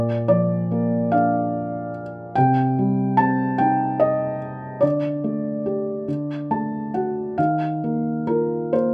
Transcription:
felt piano
Already playing: A#2 D5
0.28 F3 D5
0.71 A#3
1.12 D4 F5
2.35 C3 G5
2.79 G3
3.17 C4 A5
3.58 D#4 G5
4.00 D#5
4.81 D3 D5
5.24 A3
5.66 G4
6.08 D3
6.51 A3 A5
6.94 F#4 F#5
7.38 D#3 F5
7.84 A#3
8.27 F4 A#4
8.73 A#3 C5

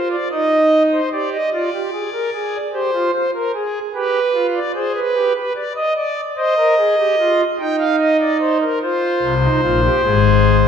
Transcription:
pipe organ
Already playing: F4
0.11 D5
0.31 D#4 D#5
0.92 C5
1.12 G4 D5
1.33 D#5
1.53 F4 D5
1.73 G4
1.93 G#4
2.13 A#4
2.33 G#4
2.73 G4 C5
2.94 F4
3.13 C5
3.34 A#4
3.54 G#4
3.94 G4 B4
4.34 F4
4.55 D5
4.74 G#4 C5
4.95 B4
5.15 G4
5.35 B4
5.56 D5
5.76 D#5
5.96 D5
6.37 C5 D#5
6.57 A#4
6.78 G#4
6.98 G4
7.19 F4
7.59 D#4 G5
7.79 F5
8.00 D#5
8.20 D5
8.40 C5
8.61 A#4
8.82 F4 C5
9.22 C2 C3
9.43 D#4
9.63 A#1 A#2 F4
9.84 G4
10.04 G#1 G#2 G#4

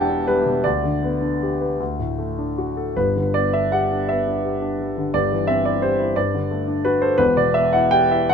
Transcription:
grand piano
Already playing: E1 E2 B2 B3 D4 G4 E5 F#5 G5 A5
0.10 D4
0.28 G3 B4
0.46 B2
0.64 D2 D5
0.83 D3
1.02 B3
1.22 D4
1.42 G4
1.61 B4
1.80 D2
1.99 A2
2.19 A3
2.38 D4
2.58 F#4
2.77 A4
2.96 G1 G2 B4
3.16 D3
3.34 B3 D5
3.53 D4 E5
3.72 G4 F#5
3.91 D4
4.09 B3 E5
4.27 D4
4.44 G4
4.62 D4
4.80 G3
4.97 D3
5.14 G1 G2 D5
5.31 E3
5.47 C4 E5
5.65 E4 D5
5.82 G4 C5
5.99 E4
6.16 G2 D5
6.34 D3
6.51 A3
6.68 D4
6.85 F#4 B4
7.02 A4 C5
7.18 E1 E2 B4
7.37 B2 D5
7.54 B3 E5
7.73 E4 F#5
7.91 G4 G5
8.11 E4 E5
8.29 D2 F#5

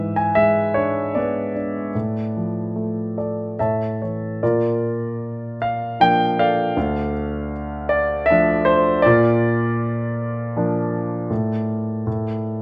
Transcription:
grand piano
Already playing: G#2 B4 E5
0.00 E3
0.16 G#5
0.35 G#3 E5
0.74 D4 C#5
1.15 B3 B4 D5
1.56 D4
1.95 A2
2.37 F3
2.76 A3
3.18 A4 D5
3.59 A2 A4 C#5 E5 A5
4.02 E3 C#5
4.43 A#2 F4 A#4 D5
5.62 F5
6.00 F3 A#3 D4 G5
6.39 A4 D5 F5
6.77 D2
7.89 D5
8.26 E5
8.30 F3 A3 D4
8.65 C5
9.02 A#2 F4 A#4 D5
10.57 F3 A#3 D4
11.30 A2
12.07 A2

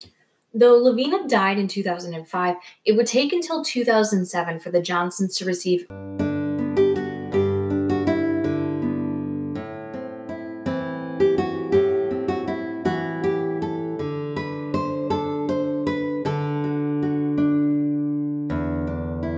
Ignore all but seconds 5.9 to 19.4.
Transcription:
nylon-string guitar
Already playing: G2 G3 D4
6.19 D3 D4
6.58 B3
6.77 G4
6.96 F#4
7.32 G2 G4
7.70 D4
7.89 F#4
8.07 E4
8.44 D3 D4
8.82 B3
9.55 A2
9.94 C4
10.29 E4
10.66 E3 C4
11.20 G4
11.38 F#4
11.72 A2 G4
12.11 C4
12.28 F#4
12.48 E4
12.85 E3 F#4
13.24 G4
13.62 A4
13.99 D3
14.36 B4
14.74 C5
15.10 D4 A4
15.49 C5
15.87 B4
16.25 D3 A4
16.64 F#4
17.03 F#4
17.38 D4
18.50 E2
18.87 D4
19.23 E4

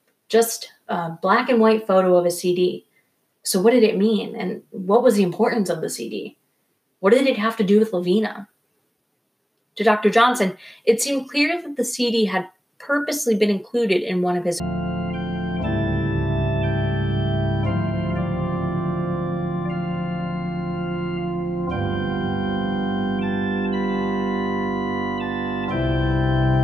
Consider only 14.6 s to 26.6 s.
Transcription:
pipe organ
Already playing: D1 D2 F3 A3 C4 F5
15.14 G5
15.63 C#1 C#2 G3 A3 E4 A5
16.63 G5
17.66 D1 D2 F3 C4 F4 F5
18.16 D5
19.69 F5
21.71 G1 G2 G3 B3 F4 G5
23.22 A5
23.72 B5
25.20 A5
25.70 C2 C3 G3 C4 E4 G5

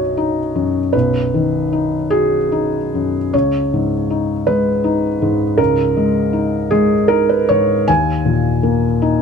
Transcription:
felt piano
Already playing: B1 F#2 D#4 F#4 C#5 D#5
0.17 D#4
0.55 F#2
0.93 B1 B4
1.34 D#3
1.73 D#4
2.10 F#4 G#4
2.52 D#4
2.94 F#2
3.33 C#2 C#5
3.73 G#2
4.10 D#4
4.47 G#3 B4
4.84 D#4
5.22 G#2
5.58 C#2 A#4
5.97 G#3
6.33 D#4
6.71 G#3 G#4
7.08 D#4 A#4
7.29 B4
7.49 G#2 C#5
7.88 D#2 G#5
8.25 A#2
8.63 A#3
9.02 D#4

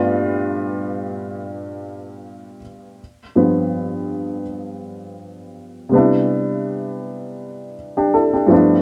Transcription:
grand piano
Already playing: G2 A3 B3 D4 F4
3.36 G2 F3 B3
5.89 C3 G3
5.93 B3 D4 E4
7.97 D4 G4
8.14 E4 A4
8.33 D4 G4
8.47 G2 F3 A3
8.52 B3 D4 E4

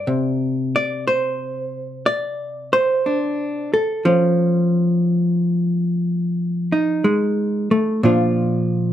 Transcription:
hollow-body jazz guitar
Already playing: D5
0.07 C3
0.76 D5
1.07 C5
2.06 D5
2.73 C5
3.06 D4
3.74 A4
4.05 F3 C#4
6.72 D#4
7.04 G#3
7.71 A3
8.03 A#2 F3 D4 F4

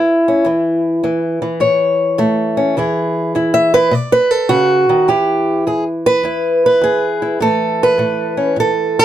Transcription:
steel-string acoustic guitar
Already playing: E2 E4
0.28 C#4
0.45 E2 E3
1.04 E2 E3
1.42 E3
1.60 A2 C#5
2.18 A2 A3
2.57 C#4
2.77 E2 E3 E4 G#4
3.35 E2 E4
3.54 E5
3.74 E4 B4
3.91 B2 D5
4.12 B4
4.31 A4
4.49 C#3 F#4
4.89 D#3
5.08 E2 E3 E4 G4
5.67 E2 G#4
6.06 B4
6.23 E2 E4
6.66 B4
6.81 E2 G#4
7.22 E4
7.40 A2 E3 A3 A4
7.83 B4
7.98 A2 A3
8.37 C#4
8.56 A2 A4
8.99 C#5

